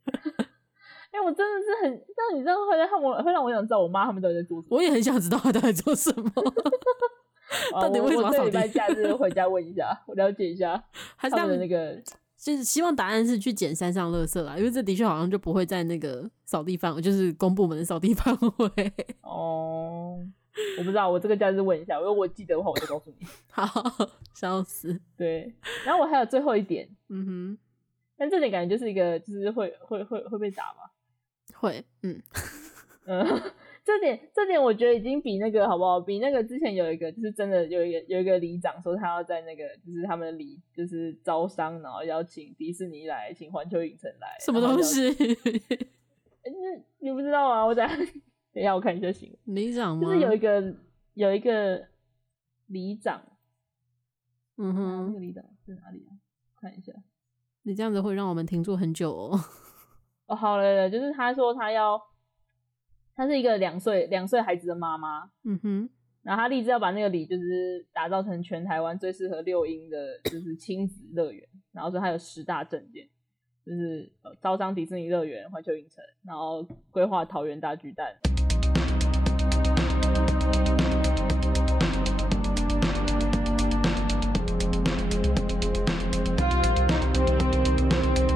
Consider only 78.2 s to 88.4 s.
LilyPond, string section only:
\new Staff \with { instrumentName = "String section" } { \clef bass \time 4/4 \key c \minor \tempo 4 = 118 << { ees'1~ | ees'1 | d'1 | c'1~ |
c'1 | } \\ { <g c'>1~ | <g c'>1 | <g bes>1 | <f aes>1 |
<ees g>1 | } >> }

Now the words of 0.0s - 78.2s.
哎、欸，我真的是很，但你这样会让我会让我想知道我妈他们到底在做什么。我也很想知道他在做什么。到底为什么扫地？这礼拜假日回家问一下，我了解一下。还是他们的那个，就是希望答案是去捡山上垃圾啦，因为这的确好像就不会在那个扫地范围，就是公部门的扫地范围。哦，我不知道，我这个假日问一下，如果我记得的话，我就告诉你。好，笑死。对，然后我还有最后一点，嗯哼，但这点感觉就是一个，就是会会会会被打嘛。会，嗯嗯，这点这点我觉得已经比那个好不好？比那个之前有一个，就是真的有一个有一个里长说他要在那个就是他们的里就是招商，然后邀请迪士尼来，请环球影城来，什么东西？那、欸、你不知道啊？我等下等下我看一下行。里长吗？就是有一个有一个里长。嗯哼，那个里长在哪里啊？看一下。你这样子会让我们停住很久哦。哦，好了了，就是他说他要，他是一个两岁两岁孩子的妈妈。嗯哼。然后他立志要把那个里就是打造成全台湾最适合六婴的，就是亲子乐园。然后说他有十大证件，就是呃招商迪士尼乐园、环球影城，然后规划桃园大巨蛋。